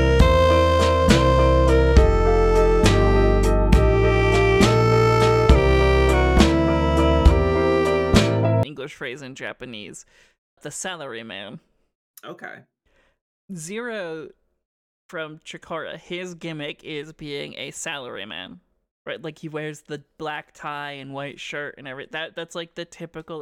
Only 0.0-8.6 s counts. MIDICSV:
0, 0, Header, 1, 6, 480
1, 0, Start_track
1, 0, Tempo, 588005
1, 1602, Time_signature, 12, 3, 24, 8
1, 7046, End_track
2, 0, Start_track
2, 0, Title_t, "Grand piano"
2, 0, Program_c, 0, 0
2, 0, Note_on_c, 0, 64, 51
2, 0, Note_on_c, 0, 70, 46
2, 0, Note_on_c, 0, 74, 52
2, 102, Note_off_c, 0, 64, 0
2, 102, Note_off_c, 0, 70, 0
2, 107, Note_off_c, 0, 74, 0
2, 162, Note_on_c, 0, 64, 51
2, 168, Note_on_c, 0, 70, 49
2, 172, Note_on_c, 0, 72, 58
2, 342, Note_off_c, 0, 64, 0
2, 345, Note_off_c, 0, 70, 0
2, 347, Note_off_c, 0, 72, 0
2, 399, Note_on_c, 0, 64, 54
2, 407, Note_on_c, 0, 70, 47
2, 411, Note_on_c, 0, 74, 57
2, 580, Note_off_c, 0, 64, 0
2, 584, Note_off_c, 0, 70, 0
2, 586, Note_off_c, 0, 74, 0
2, 642, Note_on_c, 0, 64, 53
2, 649, Note_on_c, 0, 70, 48
2, 655, Note_on_c, 0, 74, 52
2, 822, Note_off_c, 0, 64, 0
2, 825, Note_off_c, 0, 70, 0
2, 828, Note_off_c, 0, 74, 0
2, 887, Note_on_c, 0, 64, 49
2, 892, Note_on_c, 0, 70, 44
2, 897, Note_on_c, 0, 74, 55
2, 1064, Note_off_c, 0, 64, 0
2, 1067, Note_off_c, 0, 70, 0
2, 1069, Note_off_c, 0, 74, 0
2, 1125, Note_on_c, 0, 64, 53
2, 1129, Note_on_c, 0, 70, 46
2, 1133, Note_on_c, 0, 74, 55
2, 1303, Note_off_c, 0, 64, 0
2, 1305, Note_off_c, 0, 70, 0
2, 1307, Note_off_c, 0, 74, 0
2, 1361, Note_on_c, 0, 64, 55
2, 1369, Note_on_c, 0, 70, 50
2, 1376, Note_on_c, 0, 74, 63
2, 1542, Note_off_c, 0, 64, 0
2, 1546, Note_off_c, 0, 70, 0
2, 1549, Note_off_c, 0, 74, 0
2, 1596, Note_on_c, 0, 67, 62
2, 1608, Note_on_c, 0, 69, 58
2, 1612, Note_on_c, 0, 75, 69
2, 1779, Note_off_c, 0, 67, 0
2, 1785, Note_off_c, 0, 69, 0
2, 1787, Note_off_c, 0, 75, 0
2, 1836, Note_on_c, 0, 67, 54
2, 1843, Note_on_c, 0, 69, 46
2, 1849, Note_on_c, 0, 77, 55
2, 2019, Note_off_c, 0, 67, 0
2, 2023, Note_off_c, 0, 69, 0
2, 2026, Note_off_c, 0, 77, 0
2, 2078, Note_on_c, 0, 67, 51
2, 2087, Note_on_c, 0, 69, 49
2, 2088, Note_on_c, 0, 75, 57
2, 2260, Note_off_c, 0, 67, 0
2, 2265, Note_off_c, 0, 69, 0
2, 2265, Note_off_c, 0, 75, 0
2, 2314, Note_on_c, 0, 67, 53
2, 2318, Note_on_c, 0, 69, 43
2, 2326, Note_on_c, 0, 75, 52
2, 2498, Note_off_c, 0, 67, 0
2, 2500, Note_off_c, 0, 69, 0
2, 2504, Note_off_c, 0, 75, 0
2, 2560, Note_on_c, 0, 67, 47
2, 2566, Note_on_c, 0, 69, 40
2, 2574, Note_on_c, 0, 75, 54
2, 2741, Note_off_c, 0, 67, 0
2, 2744, Note_off_c, 0, 69, 0
2, 2748, Note_off_c, 0, 75, 0
2, 2804, Note_on_c, 0, 67, 51
2, 2811, Note_on_c, 0, 69, 48
2, 2816, Note_on_c, 0, 75, 60
2, 2983, Note_off_c, 0, 67, 0
2, 2987, Note_off_c, 0, 69, 0
2, 2989, Note_off_c, 0, 75, 0
2, 3045, Note_on_c, 0, 67, 55
2, 3049, Note_on_c, 0, 69, 49
2, 3057, Note_on_c, 0, 75, 58
2, 3224, Note_off_c, 0, 67, 0
2, 3226, Note_off_c, 0, 69, 0
2, 3230, Note_off_c, 0, 75, 0
2, 3286, Note_on_c, 0, 67, 55
2, 3293, Note_on_c, 0, 69, 48
2, 3297, Note_on_c, 0, 75, 60
2, 3464, Note_off_c, 0, 67, 0
2, 3468, Note_off_c, 0, 69, 0
2, 3470, Note_off_c, 0, 75, 0
2, 3519, Note_on_c, 0, 67, 52
2, 3527, Note_on_c, 0, 69, 43
2, 3537, Note_on_c, 0, 77, 53
2, 3701, Note_off_c, 0, 67, 0
2, 3705, Note_off_c, 0, 69, 0
2, 3710, Note_off_c, 0, 77, 0
2, 3756, Note_on_c, 0, 67, 50
2, 3764, Note_on_c, 0, 69, 48
2, 3764, Note_on_c, 0, 75, 59
2, 3939, Note_off_c, 0, 67, 0
2, 3943, Note_off_c, 0, 69, 0
2, 3944, Note_off_c, 0, 75, 0
2, 4002, Note_on_c, 0, 67, 53
2, 4009, Note_on_c, 0, 69, 50
2, 4018, Note_on_c, 0, 75, 55
2, 4182, Note_off_c, 0, 67, 0
2, 4186, Note_off_c, 0, 69, 0
2, 4190, Note_off_c, 0, 75, 0
2, 4247, Note_on_c, 0, 67, 58
2, 4249, Note_on_c, 0, 69, 49
2, 4256, Note_on_c, 0, 75, 65
2, 4425, Note_off_c, 0, 67, 0
2, 4426, Note_off_c, 0, 69, 0
2, 4430, Note_off_c, 0, 75, 0
2, 4479, Note_on_c, 0, 64, 62
2, 4491, Note_on_c, 0, 70, 57
2, 4494, Note_on_c, 0, 74, 69
2, 4661, Note_off_c, 0, 64, 0
2, 4667, Note_off_c, 0, 70, 0
2, 4669, Note_off_c, 0, 74, 0
2, 4728, Note_on_c, 0, 64, 48
2, 4733, Note_on_c, 0, 70, 51
2, 4740, Note_on_c, 0, 74, 52
2, 4906, Note_off_c, 0, 64, 0
2, 4908, Note_off_c, 0, 70, 0
2, 4912, Note_off_c, 0, 74, 0
2, 4959, Note_on_c, 0, 64, 53
2, 4969, Note_on_c, 0, 70, 51
2, 4975, Note_on_c, 0, 74, 56
2, 5141, Note_off_c, 0, 64, 0
2, 5146, Note_off_c, 0, 70, 0
2, 5149, Note_off_c, 0, 74, 0
2, 5205, Note_on_c, 0, 64, 48
2, 5212, Note_on_c, 0, 70, 42
2, 5215, Note_on_c, 0, 74, 53
2, 5384, Note_off_c, 0, 64, 0
2, 5387, Note_off_c, 0, 70, 0
2, 5389, Note_off_c, 0, 74, 0
2, 5440, Note_on_c, 0, 64, 49
2, 5448, Note_on_c, 0, 70, 48
2, 5452, Note_on_c, 0, 74, 49
2, 5622, Note_off_c, 0, 64, 0
2, 5626, Note_off_c, 0, 70, 0
2, 5627, Note_off_c, 0, 74, 0
2, 5685, Note_on_c, 0, 64, 54
2, 5694, Note_on_c, 0, 70, 46
2, 5701, Note_on_c, 0, 74, 57
2, 5864, Note_off_c, 0, 64, 0
2, 5868, Note_off_c, 0, 70, 0
2, 5872, Note_off_c, 0, 74, 0
2, 5927, Note_on_c, 0, 64, 57
2, 5931, Note_on_c, 0, 70, 49
2, 5940, Note_on_c, 0, 74, 58
2, 6105, Note_off_c, 0, 64, 0
2, 6107, Note_off_c, 0, 70, 0
2, 6111, Note_off_c, 0, 74, 0
2, 6162, Note_on_c, 0, 64, 52
2, 6166, Note_on_c, 0, 70, 46
2, 6173, Note_on_c, 0, 72, 61
2, 6342, Note_off_c, 0, 64, 0
2, 6345, Note_off_c, 0, 70, 0
2, 6348, Note_off_c, 0, 72, 0
2, 6409, Note_on_c, 0, 64, 47
2, 6412, Note_on_c, 0, 70, 43
2, 6416, Note_on_c, 0, 74, 59
2, 6586, Note_off_c, 0, 64, 0
2, 6588, Note_off_c, 0, 70, 0
2, 6589, Note_off_c, 0, 74, 0
2, 6642, Note_on_c, 0, 64, 58
2, 6646, Note_on_c, 0, 70, 53
2, 6656, Note_on_c, 0, 74, 71
2, 6822, Note_off_c, 0, 64, 0
2, 6825, Note_off_c, 0, 70, 0
2, 6830, Note_off_c, 0, 74, 0
2, 6881, Note_on_c, 0, 64, 63
2, 6890, Note_on_c, 0, 70, 57
2, 6893, Note_on_c, 0, 76, 67
2, 7046, Note_off_c, 0, 64, 0
2, 7046, Note_off_c, 0, 70, 0
2, 7046, Note_off_c, 0, 76, 0
2, 7046, End_track
3, 0, Start_track
3, 0, Title_t, "Tenor saxophone"
3, 0, Program_c, 1, 66
3, 0, Note_on_c, 1, 70, 100
3, 139, Note_off_c, 1, 70, 0
3, 175, Note_on_c, 1, 72, 106
3, 856, Note_off_c, 1, 72, 0
3, 893, Note_on_c, 1, 72, 99
3, 1378, Note_on_c, 1, 70, 82
3, 1391, Note_off_c, 1, 72, 0
3, 1605, Note_on_c, 1, 69, 91
3, 1617, Note_off_c, 1, 70, 0
3, 2340, Note_on_c, 1, 67, 75
3, 2352, Note_off_c, 1, 69, 0
3, 2831, Note_off_c, 1, 67, 0
3, 3059, Note_on_c, 1, 67, 86
3, 3797, Note_on_c, 1, 69, 107
3, 3809, Note_off_c, 1, 67, 0
3, 4532, Note_on_c, 1, 67, 96
3, 4545, Note_off_c, 1, 69, 0
3, 5001, Note_on_c, 1, 66, 80
3, 5013, Note_off_c, 1, 67, 0
3, 5245, Note_on_c, 1, 64, 86
3, 5257, Note_off_c, 1, 66, 0
3, 5962, Note_on_c, 1, 67, 81
3, 5974, Note_off_c, 1, 64, 0
3, 6902, Note_off_c, 1, 67, 0
3, 7046, End_track
4, 0, Start_track
4, 0, Title_t, "Tonewheel organ"
4, 0, Program_c, 2, 16
4, 0, Note_on_c, 2, 52, 61
4, 0, Note_on_c, 2, 60, 58
4, 0, Note_on_c, 2, 70, 60
4, 1568, Note_off_c, 2, 52, 0
4, 1568, Note_off_c, 2, 70, 0
4, 1569, Note_off_c, 2, 60, 0
4, 1607, Note_on_c, 2, 63, 63
4, 1610, Note_on_c, 2, 53, 58
4, 1613, Note_on_c, 2, 69, 65
4, 4457, Note_off_c, 2, 63, 0
4, 4458, Note_off_c, 2, 53, 0
4, 4460, Note_off_c, 2, 69, 0
4, 4486, Note_on_c, 2, 70, 59
4, 4492, Note_on_c, 2, 52, 65
4, 4492, Note_on_c, 2, 60, 60
4, 7046, Note_off_c, 2, 52, 0
4, 7046, Note_off_c, 2, 60, 0
4, 7046, Note_off_c, 2, 70, 0
4, 7046, End_track
5, 0, Start_track
5, 0, Title_t, "Upright bass"
5, 0, Program_c, 3, 32
5, 0, Note_on_c, 3, 36, 84
5, 137, Note_off_c, 3, 36, 0
5, 165, Note_on_c, 3, 40, 78
5, 862, Note_off_c, 3, 40, 0
5, 881, Note_on_c, 3, 36, 78
5, 1580, Note_off_c, 3, 36, 0
5, 1605, Note_on_c, 3, 29, 65
5, 2302, Note_off_c, 3, 29, 0
5, 2313, Note_on_c, 3, 31, 85
5, 3016, Note_off_c, 3, 31, 0
5, 3040, Note_on_c, 3, 33, 82
5, 3740, Note_off_c, 3, 33, 0
5, 3758, Note_on_c, 3, 34, 84
5, 4459, Note_off_c, 3, 34, 0
5, 4486, Note_on_c, 3, 36, 66
5, 5183, Note_off_c, 3, 36, 0
5, 5198, Note_on_c, 3, 38, 86
5, 5899, Note_off_c, 3, 38, 0
5, 5921, Note_on_c, 3, 40, 83
5, 6621, Note_off_c, 3, 40, 0
5, 6638, Note_on_c, 3, 45, 83
5, 7046, Note_off_c, 3, 45, 0
5, 7046, End_track
6, 0, Start_track
6, 0, Title_t, "Drums"
6, 156, Note_on_c, 9, 42, 80
6, 164, Note_on_c, 9, 36, 101
6, 238, Note_off_c, 9, 42, 0
6, 245, Note_off_c, 9, 36, 0
6, 647, Note_on_c, 9, 42, 51
6, 662, Note_on_c, 9, 38, 29
6, 729, Note_off_c, 9, 42, 0
6, 744, Note_off_c, 9, 38, 0
6, 885, Note_on_c, 9, 42, 70
6, 899, Note_on_c, 9, 38, 96
6, 966, Note_off_c, 9, 42, 0
6, 981, Note_off_c, 9, 38, 0
6, 1367, Note_on_c, 9, 42, 51
6, 1448, Note_off_c, 9, 42, 0
6, 1604, Note_on_c, 9, 42, 71
6, 1605, Note_on_c, 9, 36, 103
6, 1686, Note_off_c, 9, 42, 0
6, 1687, Note_off_c, 9, 36, 0
6, 2083, Note_on_c, 9, 42, 55
6, 2164, Note_off_c, 9, 42, 0
6, 2317, Note_on_c, 9, 42, 74
6, 2332, Note_on_c, 9, 38, 97
6, 2399, Note_off_c, 9, 42, 0
6, 2413, Note_off_c, 9, 38, 0
6, 2800, Note_on_c, 9, 42, 65
6, 2882, Note_off_c, 9, 42, 0
6, 3039, Note_on_c, 9, 42, 78
6, 3044, Note_on_c, 9, 36, 96
6, 3121, Note_off_c, 9, 42, 0
6, 3126, Note_off_c, 9, 36, 0
6, 3526, Note_on_c, 9, 42, 54
6, 3540, Note_on_c, 9, 38, 29
6, 3607, Note_off_c, 9, 42, 0
6, 3622, Note_off_c, 9, 38, 0
6, 3761, Note_on_c, 9, 42, 78
6, 3776, Note_on_c, 9, 38, 93
6, 3843, Note_off_c, 9, 42, 0
6, 3857, Note_off_c, 9, 38, 0
6, 4244, Note_on_c, 9, 42, 56
6, 4259, Note_on_c, 9, 38, 30
6, 4326, Note_off_c, 9, 42, 0
6, 4340, Note_off_c, 9, 38, 0
6, 4484, Note_on_c, 9, 42, 72
6, 4485, Note_on_c, 9, 36, 100
6, 4565, Note_off_c, 9, 42, 0
6, 4567, Note_off_c, 9, 36, 0
6, 4969, Note_on_c, 9, 42, 52
6, 5050, Note_off_c, 9, 42, 0
6, 5211, Note_on_c, 9, 42, 64
6, 5225, Note_on_c, 9, 38, 92
6, 5292, Note_off_c, 9, 42, 0
6, 5307, Note_off_c, 9, 38, 0
6, 5686, Note_on_c, 9, 42, 58
6, 5768, Note_off_c, 9, 42, 0
6, 5920, Note_on_c, 9, 42, 75
6, 5924, Note_on_c, 9, 36, 100
6, 6002, Note_off_c, 9, 42, 0
6, 6006, Note_off_c, 9, 36, 0
6, 6406, Note_on_c, 9, 42, 56
6, 6488, Note_off_c, 9, 42, 0
6, 6647, Note_on_c, 9, 42, 77
6, 6662, Note_on_c, 9, 38, 102
6, 6729, Note_off_c, 9, 42, 0
6, 6744, Note_off_c, 9, 38, 0
6, 7046, End_track
0, 0, End_of_file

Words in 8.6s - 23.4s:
English phrase in Japanese. The salaryman. Okay. Zero from Chikara, his gimmick is being a salaryman. Right? Like he wears the black tie and white shirt and everything. That that's like the typical